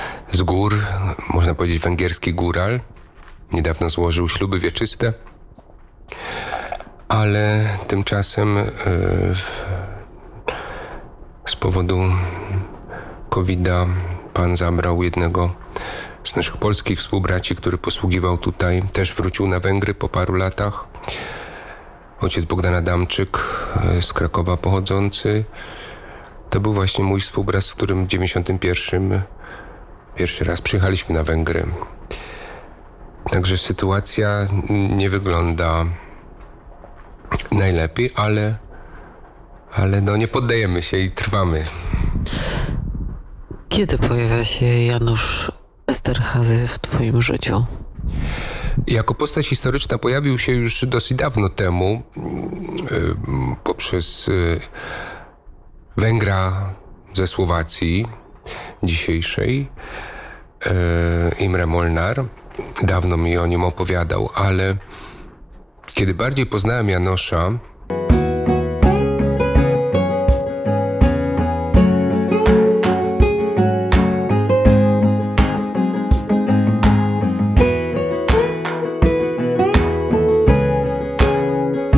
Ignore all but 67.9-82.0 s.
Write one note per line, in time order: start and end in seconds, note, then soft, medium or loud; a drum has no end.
67.90 68.03 F#2 medium
67.90 68.10 E3 medium
67.90 68.09 B3 medium
67.90 68.10 E4 medium
67.90 68.11 F#4 medium
67.90 68.13 G#4 medium
68.10 68.40 D#2 medium
68.10 68.46 B3 medium
68.10 68.47 E4 medium
68.10 68.47 F#4 medium
68.10 kick loud
68.47 68.76 D#2 medium
68.47 68.82 B3 medium
68.47 68.83 E4 medium
68.47 68.58 F#4 medium
68.47 68.84 F#4 medium
68.82 69.12 C#2 loud
68.82 69.01 C#3 medium
68.82 69.01 E3 medium
68.82 69.01 B3 medium
68.82 69.00 C#4 medium
68.82 68.98 G#4 medium
68.82 69.39 G#4 medium
68.82 kick loud
68.99 69.18 B3 soft
68.99 69.19 C#4 soft
68.99 69.18 G#4 soft
69.18 69.55 C#2 medium
69.18 69.37 E3 soft
69.18 69.37 B3 medium
69.18 69.37 C#4 medium
69.18 69.35 G#4 medium
69.37 69.55 B3 soft
69.37 69.56 C#4 medium
69.37 69.55 G#4 soft
69.37 69.94 B4 medium
69.55 69.85 C#3 medium
69.55 69.74 C#3 medium
69.55 69.74 E3 medium
69.55 69.74 B3 medium
69.55 69.75 C#4 medium
69.55 69.73 G#4 medium
69.55 kick medium
69.74 69.92 B3 soft
69.74 69.93 C#4 soft
69.74 69.92 G#4 soft
69.92 70.52 F#2 medium
69.92 70.10 E3 medium
69.92 70.11 B3 medium
69.92 70.10 C#4 medium
69.92 70.08 G#4 medium
69.92 70.98 C#5 medium
70.09 70.48 B3 soft
70.09 70.47 C#4 soft
70.09 70.45 G#4 soft
70.28 kick medium
70.46 70.64 B3 soft
70.46 70.65 C#4 soft
70.46 70.65 G#4 medium
70.65 70.95 G#2 medium
70.65 71.00 E3 medium
70.65 71.01 B3 medium
70.65 71.01 C#4 medium
70.65 71.02 G#4 medium
71.01 71.31 E2 medium
71.01 71.38 C#3 medium
71.01 71.36 E3 medium
71.01 71.38 B3 medium
71.01 71.38 C#4 medium
71.01 71.39 G#4 medium
71.01 kick loud
71.38 71.68 E2 medium
71.38 71.74 E3 medium
71.38 71.75 B3 medium
71.38 71.75 C#4 medium
71.38 71.76 G#4 medium
71.74 72.04 F#2 medium
71.74 72.11 F#2 medium
71.74 72.11 C#3 medium
71.74 72.09 F#3 medium
71.74 72.11 A3 medium
71.74 72.11 C#4 medium
71.74 72.12 F#4 medium
71.74 72.26 C#5 medium
71.74 kick medium
72.10 72.40 F#2 medium
72.10 72.29 F#3 medium
72.10 72.29 A3 soft
72.10 72.28 C#4 medium
72.10 72.27 F#4 medium
72.28 72.46 F#3 soft
72.28 72.47 A3 soft
72.28 72.47 C#4 soft
72.28 72.47 F#4 soft
72.28 72.71 A4 medium
72.47 72.65 F#2 medium
72.47 72.65 C#3 medium
72.47 72.77 F#3 medium
72.47 72.66 F#3 medium
72.47 72.66 A3 medium
72.47 72.65 C#4 medium
72.47 72.64 F#4 medium
72.47 kick medium
72.47 clap loud
72.65 72.82 F#3 soft
72.65 72.83 A3 soft
72.65 72.84 C#4 soft
72.65 72.83 F#4 soft
72.71 72.86 G#4 medium
72.83 73.44 F#2 medium
72.83 73.02 F#3 medium
72.83 73.02 A3 medium
72.83 73.01 C#4 medium
72.83 73.18 F#4 medium
72.83 73.00 F#4 medium
72.83 clap medium
73.01 73.39 F#3 soft
73.01 73.39 A3 soft
73.01 73.38 C#4 soft
73.01 73.37 F#4 soft
73.20 73.58 G#4 medium
73.20 kick loud
73.38 73.55 F#3 soft
73.38 73.57 A3 soft
73.38 73.57 C#4 soft
73.38 73.56 F#4 soft
73.56 73.86 G#2 medium
73.56 73.92 F#3 medium
73.56 73.92 C#4 medium
73.56 74.32 F#4 medium
73.56 73.93 F#4 medium
73.92 74.29 F#2 medium
73.92 74.23 F#2 medium
73.92 74.29 C#3 medium
73.92 74.29 F#3 medium
73.92 74.29 A3 medium
73.92 74.30 C#4 medium
73.92 74.30 F#4 medium
73.92 kick loud
73.92 clap loud
74.29 74.59 G#2 medium
74.29 74.64 G#3 medium
74.29 74.65 C4 medium
74.29 74.66 D#4 medium
74.29 74.48 G#4 medium
74.29 74.66 G#4 medium
74.49 76.81 C5 medium
74.65 75.02 G#2 medium
74.65 74.95 G#2 loud
74.65 75.02 D#3 medium
74.65 75.00 G#3 medium
74.65 75.01 C4 medium
74.65 75.02 D#4 medium
74.65 75.03 G#4 medium
74.65 kick medium
75.01 75.32 G#2 medium
75.01 75.20 G#3 soft
75.01 75.20 C4 medium
75.01 75.19 D#4 soft
75.01 75.18 G#4 soft
75.20 75.37 G#3 soft
75.20 75.37 C4 soft
75.20 75.38 D#4 soft
75.20 75.38 G#4 soft
75.38 75.56 G#2 medium
75.38 75.56 D#3 medium
75.38 75.68 G#3 medium
75.38 75.57 G#3 medium
75.38 75.57 C4 medium
75.38 75.56 D#4 medium
75.38 75.55 G#4 medium
75.38 kick loud
75.38 clap loud
75.56 75.73 G#3 soft
75.56 75.74 C4 soft
75.56 75.75 D#4 medium
75.56 75.74 G#4 soft
75.74 76.05 F#3 medium
75.74 75.93 G#3 medium
75.74 75.93 C4 medium
75.74 75.93 D#4 medium
75.74 75.92 G#4 medium
75.93 76.30 G#3 soft
75.93 76.30 C4 soft
75.93 76.29 D#4 soft
75.93 76.28 G#4 medium
76.11 kick loud
76.29 76.44 G#3 medium
76.29 76.45 G#3 soft
76.29 76.47 C4 medium
76.29 76.47 D#4 soft
76.29 76.47 G#4 medium
76.47 76.63 G#2 medium
76.47 76.83 G#3 medium
76.47 76.84 C4 medium
76.47 76.84 D#4 medium
76.47 76.85 G#4 medium
76.67 76.81 A2 medium
76.84 77.20 G#2 medium
76.84 76.99 G#2 medium
76.84 77.21 D#3 medium
76.84 77.19 G#3 medium
76.84 77.21 C4 medium
76.84 77.21 D#4 medium
76.84 77.21 G#4 medium
76.84 kick medium
76.84 clap medium
77.21 77.36 F#2 medium
77.21 77.56 G#3 medium
77.21 77.57 C4 medium
77.21 77.58 D#4 medium
77.21 77.58 G#4 medium
77.39 77.54 G#2 medium
77.57 78.98 E2 medium
77.57 77.91 E3 medium
77.57 77.92 B3 medium
77.57 77.93 E4 medium
77.57 77.94 F#4 medium
77.57 77.92 B4 medium
77.57 kick loud
77.57 crash medium
77.93 78.11 E3 medium
77.93 78.11 B3 soft
77.93 78.11 E4 medium
77.93 78.09 F#4 medium
77.93 78.32 C#5 medium
78.10 78.29 B3 soft
78.10 78.29 E4 soft
78.10 78.29 F#4 medium
78.29 78.84 E3 medium
78.29 78.84 B3 medium
78.29 78.83 E4 medium
78.29 78.82 F#4 medium
78.29 78.86 B4 medium
78.29 kick loud
78.29 clap loud
78.66 clap medium
78.83 79.02 B3 soft
78.83 79.03 E4 soft
78.83 79.02 F#4 soft
78.83 79.04 A4 medium
79.02 79.20 E3 medium
79.02 79.32 E3 medium
79.02 79.21 B3 medium
79.02 79.19 E4 medium
79.02 79.18 F#4 medium
79.02 79.59 B4 medium
79.02 kick loud
79.19 79.37 B3 soft
79.19 79.38 E4 soft
79.19 79.38 F#4 medium
79.37 79.68 B2 medium
79.37 79.56 E3 soft
79.37 79.56 B3 medium
79.37 79.56 E4 medium
79.37 79.54 F#4 medium
79.55 79.73 B3 soft
79.55 79.74 E4 soft
79.55 79.74 F#4 soft
79.55 80.12 G#4 medium
79.74 80.05 E2 medium
79.74 80.09 E3 medium
79.74 80.10 B3 medium
79.74 80.11 E4 medium
79.74 80.12 F#4 medium
79.74 kick loud
79.74 clap loud
80.10 80.41 D#2 medium
80.10 80.29 E3 medium
80.10 80.30 B3 medium
80.10 80.28 E4 medium
80.10 80.27 F#4 medium
80.10 80.48 A4 medium
80.28 80.46 B3 soft
80.28 80.47 E4 soft
80.28 80.47 F#4 soft
80.46 81.89 C#2 loud
80.46 80.83 C#3 medium
80.46 80.82 E3 medium
80.46 80.83 B3 medium
80.46 80.84 C#4 medium
80.46 80.84 G#4 medium
80.46 81.21 B4 medium
80.46 kick loud
80.83 81.02 E3 medium
80.83 81.02 B3 medium
80.83 81.01 C#4 medium
80.83 80.99 G#4 medium
81.01 81.20 B3 soft
81.01 81.20 C#4 soft
81.01 81.20 G#4 medium
81.19 81.74 C#3 medium
81.19 81.75 E3 medium
81.19 81.75 B3 medium
81.19 81.74 C#4 medium
81.19 81.98 G#4 medium
81.19 81.72 G#4 medium
81.19 kick loud
81.19 clap medium
81.73 81.92 B3 soft
81.73 81.92 C#4 soft
81.73 81.92 G#4 medium
81.91 81.98 C#3 loud
81.91 81.98 E3 medium
81.91 81.98 B3 medium
81.91 81.98 C#4 medium
81.91 81.98 G#4 medium
81.91 kick loud